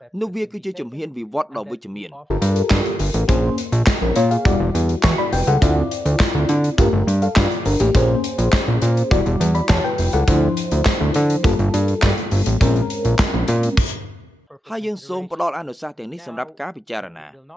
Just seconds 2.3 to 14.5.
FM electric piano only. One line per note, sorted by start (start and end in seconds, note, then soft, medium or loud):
2.30 3.26 F4 medium
2.30 3.26 G4 medium
2.30 3.26 A4 medium
2.30 3.27 A#4 medium
3.28 4.42 A#3 medium
3.28 3.57 C#4 medium
3.28 3.57 G#4 medium
3.28 3.58 C5 medium
4.02 4.16 C#4 medium
4.02 4.16 A#4 medium
4.16 4.30 F4 medium
4.16 4.30 C#5 medium
4.31 4.59 G#4 medium
4.31 4.58 F5 medium
4.45 5.59 G3 medium
4.45 5.59 E4 medium
4.45 5.60 F#4 medium
4.45 4.74 D5 medium
5.04 5.18 E5 medium
5.04 5.17 C#6 medium
5.18 5.32 D5 medium
5.18 5.32 B5 medium
5.33 5.47 B4 medium
5.33 5.46 G5 medium
5.47 5.75 A4 medium
5.47 5.75 F#5 medium
5.61 6.76 C4 medium
5.61 6.76 E4 medium
5.61 6.76 F4 medium
5.61 6.76 D5 medium
6.78 7.06 A3 medium
6.78 7.07 F4 medium
6.78 7.07 G4 medium
6.78 7.07 A#4 medium
7.22 7.36 A4 soft
7.22 7.36 F5 medium
7.37 7.65 F4 medium
7.37 7.64 D5 medium
7.66 7.80 D4 medium
7.66 7.80 A#4 medium
7.81 7.93 A#3 medium
7.81 8.08 G4 medium
7.94 9.09 A#3 medium
7.94 9.09 C#4 medium
7.94 9.09 G#4 medium
7.94 9.09 C5 medium
9.11 9.17 F#3 medium
9.11 10.25 E4 medium
9.11 10.26 F#4 medium
9.11 9.40 D5 medium
9.17 10.28 G3 medium
9.55 9.69 D5 medium
9.55 9.69 B5 medium
9.70 9.84 C#5 medium
9.70 9.83 A5 medium
9.84 10.12 B4 medium
9.84 10.12 G5 medium
10.13 10.41 A4 medium
10.13 10.41 F#5 medium
10.27 11.41 F3 medium
10.27 11.42 D4 medium
10.27 11.42 E4 medium
10.27 11.42 C5 medium
11.43 12.58 G3 medium
11.43 12.58 A#3 medium
11.43 12.59 F4 medium
11.43 12.59 A4 medium
12.60 13.75 G#3 medium
12.60 13.75 C4 medium
12.60 13.75 C#4 medium
12.60 13.75 A#4 medium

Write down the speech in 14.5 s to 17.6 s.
ហើយយើងសូមផ្ដល់អនុសាសន៍ទាំងនេះសម្រាប់ការពិចារណា